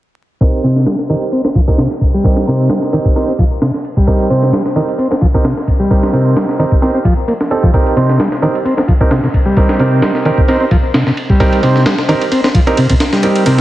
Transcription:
0.41 grand piano C4 D#4 G4 A#4, kick, ride
0.53 ride
0.64 transistor combo organ C3, grand piano C4 D#4 G4 C5, ride
0.76 snare
0.86 transistor combo organ G3, snare, ride
0.99 snare
1.09 transistor combo organ D#3, grand piano C4 D#4 G4 A#4, ride
1.22 ride
1.32 transistor combo organ C4, ride
1.45 transistor combo organ C4, snare
1.55 transistor combo organ F3, kick, ride
1.68 grand piano C4 D#4 G4 A#4, kick
1.78 transistor combo organ C3, snare, ride
1.91 snare
2.01 kick, ride
2.14 transistor combo organ G3
2.24 grand piano C4 D#4 G4 A#4, kick, ride
2.37 snare
2.47 transistor combo organ C3, grand piano C4 D#4 G4 A#4, ride
2.70 transistor combo organ G3, snare, ride
2.82 snare
2.93 transistor combo organ D#3, grand piano C4 D#4 G4 A#4, ride
3.05 kick
3.16 grand piano C4 D#4 G4 A#4, transistor combo organ C4, ride
3.28 transistor combo organ C4
3.39 transistor combo organ F3, kick, ride
3.62 transistor combo organ C3, snare, ride
3.74 snare
3.85 ride
3.97 transistor combo organ G3, kick
4.07 grand piano C4 D#4 G4 A#4, kick, ride
4.20 ride
4.30 transistor combo organ C3, grand piano C4 D#4 G4 C5, ride
4.43 snare
4.53 transistor combo organ G3, snare, ride
4.66 snare
4.76 transistor combo organ D#3, grand piano C4 D#4 G4 A#4, ride
4.88 ride
4.98 transistor combo organ C4, ride
5.11 transistor combo organ C4, snare
5.21 transistor combo organ F3, kick, ride
5.34 grand piano C4 D#4 G4 A#4, kick
5.44 transistor combo organ C3, snare, ride
5.57 snare
5.68 kick, ride
5.79 transistor combo organ G3
5.91 grand piano C4 D#4 G4 A#4, kick, ride
6.03 snare
6.13 transistor combo organ C3, grand piano C4 D#4 G4 A#4, ride
6.36 transistor combo organ G3, snare, ride
6.49 snare
6.59 transistor combo organ D#3, grand piano C4 D#4 G4 A#4, ride
6.72 kick
6.82 transistor combo organ C4, grand piano C4 D#4 G4 A#4, ride
6.94 transistor combo organ C4
7.04 transistor combo organ F3, kick, ride
7.28 transistor combo organ A#3, ride
7.41 snare
7.51 grand piano C4 D#4 G4 A4, ride
7.63 transistor combo organ F3, kick
7.74 grand piano C4 D#4 G4 A#4, kick, ride
7.86 ride
7.96 transistor combo organ C3, grand piano C4 D#4 G4 C5, ride
8.09 snare
8.19 transistor combo organ G3, snare, ride
8.32 snare
8.42 transistor combo organ D#3, grand piano C4 D#4 G4 A#4, ride
8.55 ride
8.65 transistor combo organ C4, ride
8.77 transistor combo organ C4, snare
8.88 transistor combo organ F3, kick, ride
9.01 grand piano C4 D#4 G4 A#4, kick
9.11 transistor combo organ C3, snare, ride
9.23 transistor combo organ C3, snare
9.34 kick, ride
9.46 transistor combo organ G3
9.57 grand piano C4 D#4 G4 A#4, kick, ride
9.69 snare
9.79 transistor combo organ C3, grand piano C4 D#4 G4 A#4, ride
10.02 transistor combo organ G3, snare, ride
10.15 snare
10.25 transistor combo organ D#3, grand piano C4 D#4 G4 A#4, ride
10.38 kick
10.48 transistor combo organ C4, grand piano C4 D#4 G4 A#4, ride
10.60 transistor combo organ C4
10.71 transistor combo organ F3, kick, ride
10.94 transistor combo organ C3, snare, ride
11.06 transistor combo organ C3, snare
11.17 ride
11.30 transistor combo organ G3, kick
11.40 grand piano C4 D#4 G4 A#4, kick, ride
11.53 ride
11.63 transistor combo organ C3, grand piano C4 D#4 G4 C5, ride
11.76 snare
11.86 transistor combo organ G3, snare, ride
11.98 snare
12.09 transistor combo organ D#3, grand piano C4 D#4 G4 A#4, ride
12.21 ride
12.32 transistor combo organ C4, ride
12.44 transistor combo organ C4, snare
12.54 transistor combo organ F3, kick, ride
12.67 grand piano C4 D#4 G4 A#4, ride
12.77 transistor combo organ C3, ride
12.89 transistor combo organ C3, kick, ride
13.00 snare, ride
13.13 transistor combo organ G3, snare
13.23 grand piano C4 D#4 G4 A#4, ride
13.36 ride
13.46 transistor combo organ C3, grand piano C4 D#4 G4 A#4, ride

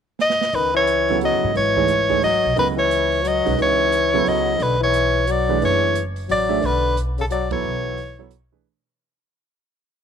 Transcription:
0.19 soprano saxophone D#5, snare
0.30 snare
0.41 snare
0.53 upright bass C#2, trombone D#3, soprano saxophone B4, open hi-hat
0.74 trombone E3, soprano saxophone C#5
0.87 closed hi-hat
1.08 grand piano C#3 F#3 B3 E4 A4, open hi-hat
1.21 trombone F#3, soprano saxophone D#5, closed hi-hat
1.33 upright bass F#2
1.44 upright bass G#2
1.54 upright bass G#1, trombone E3, soprano saxophone C#5, open hi-hat
1.76 grand piano E3 A3 D#4 G#4 C#5, kick
1.88 closed hi-hat
2.10 grand piano E3 A3 D#4 G#4 C#5, kick, open hi-hat
2.22 trombone F#3, soprano saxophone D#5, open hi-hat
2.45 upright bass B1
2.56 upright bass C#2, grand piano C#3 F#3 B3 E4 A4, trombone D#3, soprano saxophone B4, open hi-hat
2.76 trombone E3, soprano saxophone C#5
2.91 closed hi-hat
3.12 open hi-hat
3.24 trombone F#3, soprano saxophone D#5, closed hi-hat
3.45 upright bass B1, grand piano G#3 C#4 D#4 F#4 B4, open hi-hat
3.58 upright bass C#2, trombone E3, open hi-hat
3.62 soprano saxophone C#5
3.92 closed hi-hat
4.14 grand piano C#3 F#3 B3 E4 A4
4.26 upright bass C#2, trombone F#3, soprano saxophone D#5, open hi-hat
4.60 upright bass B1, trombone D3, soprano saxophone B4, open hi-hat
4.80 trombone E3, soprano saxophone C#5
4.94 closed hi-hat
5.27 trombone F#3, soprano saxophone D5, closed hi-hat
5.49 grand piano E3 A3 D4 G#4 B4
5.62 upright bass F#1, trombone E3, soprano saxophone C#5, open hi-hat
5.95 closed hi-hat
6.16 open hi-hat
6.29 upright bass A1, trombone F#3, soprano saxophone D5, open hi-hat
6.49 grand piano A3 D4 G#4 C#5 E5
6.63 upright bass B1, trombone D3, soprano saxophone B4, open hi-hat
6.97 closed hi-hat
7.18 trombone C#3, soprano saxophone A4, open hi-hat
7.31 trombone F#3, soprano saxophone D5, closed hi-hat
7.51 trombone E3, grand piano F#3 B3 E4 A4 C#5, soprano saxophone C#5, kick, ride
7.64 upright bass B1
7.97 open hi-hat
8.19 grand piano F#3 B3 E4 A4 C#5
8.31 closed hi-hat
8.52 grand piano E3 A3 D4 G#4 B4

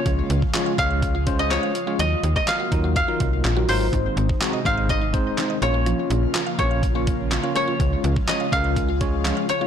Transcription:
Already playing: analog synth pad C#3 F3 F4, koto C#5
0.06 fm bass C#2, synth arpeggio sound F3, analog synth pad G#3, tine electric piano G#3 C#4 F4 C#5, kick, closed hi-hat
0.30 fm bass C#2, closed hi-hat
0.42 kick
0.54 tine electric piano G#3 C#4 F4 C#5, synth arpeggio sound F4, snare, clap, closed hi-hat
0.66 synth arpeggio sound F5
0.78 fm bass C#2, tine electric piano G#3 C#4 F4 C#5, koto F5, kick, closed hi-hat
0.91 synth arpeggio sound F5
1.02 kick, closed hi-hat
1.15 synth arpeggio sound F4
1.26 tine electric piano G#3 C#4 F4 C5, synth arpeggio sound C#4, kick, closed hi-hat
1.39 koto D#5
1.51 synth arpeggio sound F4, koto C#5, snare, clap, closed hi-hat
1.63 synth arpeggio sound F5
1.75 closed hi-hat
1.87 tine electric piano G#3 C#4 F4 C#5, synth arpeggio sound F4
1.99 fm bass D#2, analog synth pad D#3 F#3 A#3, synth arpeggio sound F#3, koto D#5, closed hi-hat
2.23 fm bass D#2, closed hi-hat
2.36 koto D#5, kick
2.48 synth arpeggio sound F4, koto F5, snare, clap, closed hi-hat
2.60 synth arpeggio sound F#4
2.72 fm bass D#2, tine electric piano F#3 D#4 F4 A#4, synth arpeggio sound F4, kick, closed hi-hat
2.84 synth arpeggio sound F#4
2.96 koto F5, kick, closed hi-hat
3.08 tine electric piano F#3 D#4 F4 A#4, synth arpeggio sound F4
3.20 fm bass C2, synth arpeggio sound D#4, kick, closed hi-hat
3.44 fm bass A#1, synth arpeggio sound F4, snare, clap, closed hi-hat
3.56 tine electric piano F#3 D#4 F4 A#4, synth arpeggio sound F#4
3.68 fm bass G#1, tine electric piano F#3 D#4 F4 A#4, koto C5, open hi-hat
3.81 synth arpeggio sound F4
3.92 fm bass G#1, analog synth pad C3 G#3 D#4, synth arpeggio sound D#3, tine electric piano G#3 C4 D#4 C5, kick, closed hi-hat
4.17 fm bass G#1, closed hi-hat
4.29 kick
4.41 tine electric piano G#3 C4 D#4 F#4, synth arpeggio sound D#4, snare, clap, closed hi-hat
4.53 synth arpeggio sound D#5
4.65 fm bass G#1, tine electric piano G#3 C4 D#4 C5, synth arpeggio sound D#4, koto F5, kick, closed hi-hat
4.77 synth arpeggio sound D#5
4.89 koto D#5, kick, closed hi-hat
5.01 synth arpeggio sound D#4
5.13 tine electric piano G#3 C4 D#4 C5, synth arpeggio sound C4, kick, closed hi-hat
5.38 synth arpeggio sound D#4, snare, clap, closed hi-hat
5.50 synth arpeggio sound D#5
5.62 fm bass A#1, analog synth pad C#3 F3 A#3 F4, tine electric piano A#3 C#4 F4 C#5, koto C#5, closed hi-hat
5.74 synth arpeggio sound F4
5.86 synth arpeggio sound F3, closed hi-hat
6.10 fm bass A#1, closed hi-hat
6.35 synth arpeggio sound F4, snare, clap, closed hi-hat
6.47 synth arpeggio sound F5
6.59 fm bass A#1, tine electric piano A#3 C#4 F4 C#5, synth arpeggio sound F4, koto C#5, kick, closed hi-hat
6.71 synth arpeggio sound F5
6.83 kick, closed hi-hat
6.95 tine electric piano A#3 C#4 F4 C#5, synth arpeggio sound F4
7.07 synth arpeggio sound C#4, kick, closed hi-hat
7.31 synth arpeggio sound F4, snare, clap, closed hi-hat
7.43 tine electric piano A#3 C#4 F4 C#5, synth arpeggio sound F5
7.55 tine electric piano A#3 C#4 F4 C#5, koto C#5, closed hi-hat
7.68 synth arpeggio sound F4
7.80 fm bass C#2, synth arpeggio sound F3, tine electric piano G#3 C#4 F4 C#5, analog synth pad G#3 F4, kick, closed hi-hat
8.04 fm bass C#2, closed hi-hat
8.16 kick
8.28 tine electric piano G#3 C#4 F4 C#5, synth arpeggio sound F4, koto D#5, snare, clap, closed hi-hat
8.40 synth arpeggio sound F5
8.52 fm bass C#2, tine electric piano G#3 C#4 F4 A#4, synth arpeggio sound F4, koto F5, kick, closed hi-hat
8.64 synth arpeggio sound F5
8.76 kick, closed hi-hat
8.89 synth arpeggio sound F4
9.01 tine electric piano G#3 C#4 F4 C#5, synth arpeggio sound C#4, kick, closed hi-hat
9.25 synth arpeggio sound F4, snare, clap, closed hi-hat
9.37 synth arpeggio sound F5
9.49 koto C#5, closed hi-hat
9.61 tine electric piano G#3 C#4 F4 C#5, synth arpeggio sound F4

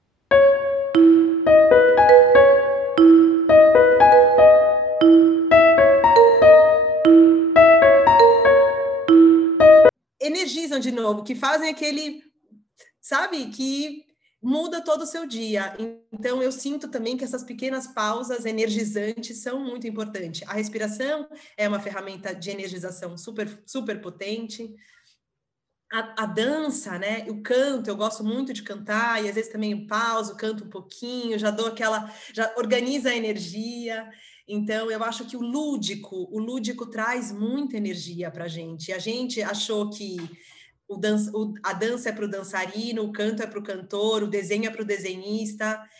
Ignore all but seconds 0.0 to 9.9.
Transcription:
0.31 grand piano C#5
0.95 marimba E4
1.47 grand piano D#5
1.71 grand piano B4
1.97 grand piano G#5
2.09 marimba B4
2.35 grand piano C#5
2.98 marimba E4
3.49 grand piano D#5
3.75 grand piano B4
4.00 grand piano G#5
4.12 marimba B4
4.38 grand piano D#5
5.01 marimba E4
5.51 grand piano E5
5.78 grand piano C#5
6.04 grand piano A#5
6.16 marimba A#4
6.42 grand piano D#5
7.05 marimba E4
7.56 grand piano E5
7.82 grand piano C#5
8.07 grand piano A#5
8.20 marimba A#4
8.45 grand piano C#5
9.08 marimba E4
9.60 grand piano D#5
9.85 grand piano B4

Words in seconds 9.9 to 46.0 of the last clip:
energizam de novo, que fazem aquele, sabe, que muda todo o seu dia. Então, eu sinto também que essas pequenas pausas energizantes são muito importantes. A respiração é uma ferramenta de energização super, super potente. A, a, dança, né? O canto, eu gosto muito de cantar, e às vezes também pauso, canto um pouquinho, já dou aquela, já organiza a energia. Então, eu acho que o lúdico, o lúdico traz muita energia para a gente. A gente achou que o dança, o, a dança é para o dançarino, o canto é para o cantor, o desenho é para o desenhista,